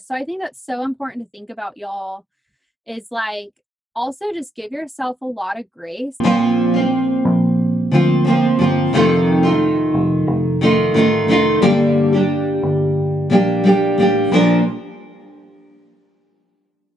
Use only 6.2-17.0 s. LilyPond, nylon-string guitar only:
\new Staff \with { instrumentName = "Nylon-string guitar" } { \time 4/4 \key g \minor \tempo 4 = 89 <bes, f bes c' f'>8. <bes c' f'>4.~ <bes c' f'>16 <f bes c' f'>8 <f bes c' f'>8 <f bes c' f'>8 | <f, c ees a ees' f'>8. <ees a ees' f'>4.~ <ees a ees' f'>16 <ees a ees' f'>8 <ees a ees' f'>8 <ees a ees' f'>8 | <g, d g bes d' g'>8. <g bes d' g'>4.~ <g bes d' g'>16 <g bes d' g'>8 <g bes d' g'>8 <g bes d' g'>8 | <bes, f bes d' bes'>8 r2. r8 | }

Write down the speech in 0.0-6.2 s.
So I think that's so important to think about, y'all, is like also just give yourself a lot of grace.